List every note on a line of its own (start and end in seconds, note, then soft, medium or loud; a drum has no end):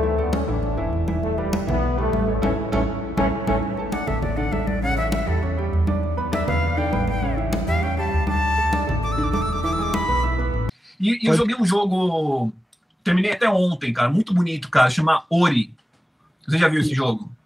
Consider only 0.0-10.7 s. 0.00 0.42 D2 medium
0.00 0.15 E3 medium
0.00 0.16 A3 loud
0.00 0.15 E4 medium
0.00 0.15 E5 medium
0.00 high conga soft
0.18 0.42 A3 medium
0.18 0.34 B3 medium
0.18 0.43 A4 medium
0.18 0.43 D5 medium
0.18 high conga soft
0.33 0.40 C#4 medium
0.33 high conga medium
0.48 0.76 A1 medium
0.48 0.72 E3 medium
0.48 0.90 D4 medium
0.48 0.72 E4 medium
0.48 0.73 E5 medium
0.48 high conga soft
0.63 high conga soft
0.77 0.92 F#1 medium
0.77 1.02 E3 medium
0.77 1.02 E4 medium
0.77 1.02 E5 medium
0.77 high conga soft
0.93 1.62 E1 medium
0.93 high conga soft
1.08 1.32 E3 medium
1.08 1.32 E4 medium
1.08 1.33 E5 medium
1.08 high conga medium
1.23 1.37 A3 loud
1.23 high conga soft
1.38 1.62 G3 medium
1.38 1.68 G3 medium
1.38 1.62 G4 medium
1.38 1.63 B4 medium
1.38 high conga soft
1.53 high conga medium
1.67 2.09 B1 medium
1.67 1.92 E3 medium
1.67 1.96 B3 loud
1.67 1.92 E4 medium
1.67 1.92 E5 medium
1.67 high conga soft
1.67 low conga medium
1.83 high conga soft
1.97 2.22 G3 medium
1.97 2.26 A3 loud
1.97 2.22 G4 medium
1.97 2.22 B4 medium
1.97 high conga soft
2.13 2.41 A1 medium
2.13 high conga medium
2.28 2.40 A3 medium
2.28 2.42 A3 medium
2.28 2.40 A4 medium
2.28 2.40 C#5 medium
2.42 2.54 A1 medium
2.42 2.50 E3 loud
2.42 2.50 A3 medium
2.42 2.52 C#4 loud
2.42 2.50 C#4 loud
2.42 2.52 E4 loud
2.42 2.52 A4 loud
2.42 high conga loud
2.72 2.84 A1 loud
2.72 2.80 E3 medium
2.72 2.80 A3 medium
2.72 2.82 C#4 loud
2.72 2.80 C#4 medium
2.72 2.82 E4 loud
2.72 2.82 A4 loud
2.72 high conga loud
3.17 3.29 A1 loud
3.17 3.25 E3 loud
3.17 3.25 A3 loud
3.17 3.27 C#4 medium
3.17 3.25 C#4 loud
3.17 3.27 E4 loud
3.17 3.27 A4 medium
3.17 high conga loud
3.47 3.59 A1 loud
3.47 3.55 E3 medium
3.47 3.55 A3 loud
3.47 3.54 C#4 loud
3.47 3.57 C#4 loud
3.47 3.57 E4 loud
3.47 3.57 A4 medium
3.47 high conga loud
3.63 high conga soft
3.77 3.90 A3 medium
3.77 3.90 A4 medium
3.77 3.91 A5 medium
3.77 high conga soft
3.92 4.05 D4 medium
3.92 4.05 D5 medium
3.92 4.09 F#5 medium
3.92 4.05 D6 medium
3.92 high conga medium
4.07 4.50 A1 medium
4.07 4.32 A3 medium
4.07 4.32 A4 medium
4.07 4.21 E5 medium
4.07 4.32 A5 medium
4.07 high conga soft
4.07 low conga medium
4.22 4.38 D5 medium
4.22 high conga soft
4.22 low conga medium
4.37 4.50 D3 medium
4.37 4.50 D4 medium
4.37 4.50 D5 medium
4.37 4.54 F#5 medium
4.37 high conga soft
4.52 5.22 A1 medium
4.52 4.77 A3 medium
4.52 4.78 A4 medium
4.52 4.69 E5 medium
4.52 4.78 A5 medium
4.52 high conga medium
4.67 4.82 D5 medium
4.67 high conga medium
4.82 4.95 C#3 medium
4.82 4.95 C#4 medium
4.82 4.95 C#5 medium
4.82 4.97 F#5 loud
4.82 high conga soft
4.97 5.22 E3 medium
4.97 5.22 E4 medium
4.97 5.11 E5 medium
4.97 5.23 E5 medium
4.97 high conga soft
5.12 5.29 E5 medium
5.12 high conga medium
5.27 5.69 E2 loud
5.27 5.39 G3 medium
5.27 5.40 G4 medium
5.27 5.42 A4 medium
5.27 5.40 G5 medium
5.27 high conga soft
5.42 5.55 C#4 medium
5.42 5.55 C#5 medium
5.42 5.55 C#6 medium
5.42 high conga soft
5.57 5.82 G3 medium
5.57 5.82 G4 medium
5.57 5.83 G5 medium
5.57 high conga soft
5.73 6.43 E2 medium
5.73 high conga soft
5.87 6.12 D4 medium
5.87 6.12 D5 medium
5.87 6.13 D6 medium
5.87 high conga medium
6.03 high conga soft
6.17 6.30 B3 medium
6.17 6.30 B4 medium
6.17 6.30 B5 medium
6.17 high conga soft
6.32 6.45 D4 medium
6.32 6.45 D5 medium
6.32 6.47 E5 loud
6.32 6.45 D6 medium
6.32 high conga medium
6.47 6.90 E2 medium
6.47 6.72 B3 medium
6.47 6.72 B4 medium
6.47 6.80 F5 medium
6.47 6.72 B5 medium
6.47 high conga soft
6.47 low conga medium
6.63 high conga soft
6.77 6.90 D3 medium
6.77 6.90 D4 medium
6.77 6.90 D5 medium
6.77 7.07 G5 medium
6.77 high conga soft
6.92 7.63 A1 medium
6.92 7.17 B3 medium
6.92 7.17 B4 medium
6.92 7.17 B5 medium
6.92 high conga medium
7.08 7.37 G5 medium
7.08 high conga medium
7.22 7.35 C#3 medium
7.22 7.35 C#4 medium
7.22 7.35 C#5 medium
7.22 high conga soft
7.37 7.62 E3 medium
7.37 7.62 E4 medium
7.37 7.62 E5 medium
7.37 high conga soft
7.53 high conga loud
7.67 8.10 E2 medium
7.67 7.80 G3 medium
7.67 7.80 G4 medium
7.67 7.85 F5 loud
7.67 7.80 G5 medium
7.67 high conga soft
7.82 7.95 C#4 medium
7.82 7.95 C#5 medium
7.82 7.98 G5 medium
7.82 7.95 C#6 medium
7.82 high conga soft
7.97 8.22 G3 medium
7.97 8.23 G4 medium
7.97 8.23 G5 medium
7.97 8.27 A5 medium
7.97 high conga soft
8.12 8.83 D2 medium
8.12 high conga soft
8.27 8.52 D4 medium
8.27 8.53 D5 medium
8.27 8.86 A5 loud
8.27 8.52 D6 medium
8.27 high conga medium
8.42 high conga soft
8.58 8.70 A3 medium
8.58 8.71 A4 medium
8.58 8.71 A5 medium
8.58 high conga soft
8.73 8.85 D4 medium
8.73 8.85 D5 medium
8.73 8.86 D6 medium
8.73 high conga medium
8.87 9.30 A1 medium
8.87 9.12 A3 medium
8.87 9.12 A4 medium
8.87 9.12 A5 medium
8.87 high conga soft
8.87 low conga medium
9.03 9.14 D6 medium
9.03 high conga soft
9.12 9.25 E6 medium
9.18 9.30 D3 medium
9.18 9.30 D4 medium
9.18 9.31 D5 medium
9.18 high conga soft
9.24 9.32 D6 medium
9.32 10.03 E1 loud
9.32 9.58 A3 medium
9.32 9.58 A4 medium
9.32 9.58 A5 medium
9.32 9.44 D6 medium
9.32 high conga medium
9.42 9.54 E6 medium
9.53 9.63 D6 medium
9.63 9.76 E3 medium
9.63 9.76 E4 medium
9.63 9.76 E5 medium
9.63 9.74 D6 loud
9.63 high conga soft
9.73 9.84 E6 medium
9.78 10.03 G#3 medium
9.78 10.03 G#4 medium
9.78 10.03 G#5 medium
9.78 high conga soft
9.83 9.96 D6 loud
9.94 10.23 B5 loud
9.94 high conga medium
10.08 10.50 B1 loud
10.08 10.21 B3 medium
10.08 10.21 B4 medium
10.08 10.21 B5 medium
10.08 high conga soft
10.23 10.36 E4 medium
10.23 10.36 E5 medium
10.23 10.36 E6 medium
10.23 high conga soft
10.38 10.63 B3 medium
10.38 10.63 B4 medium
10.38 10.63 B5 medium
10.38 high conga soft
10.54 10.70 A1 loud
10.54 high conga soft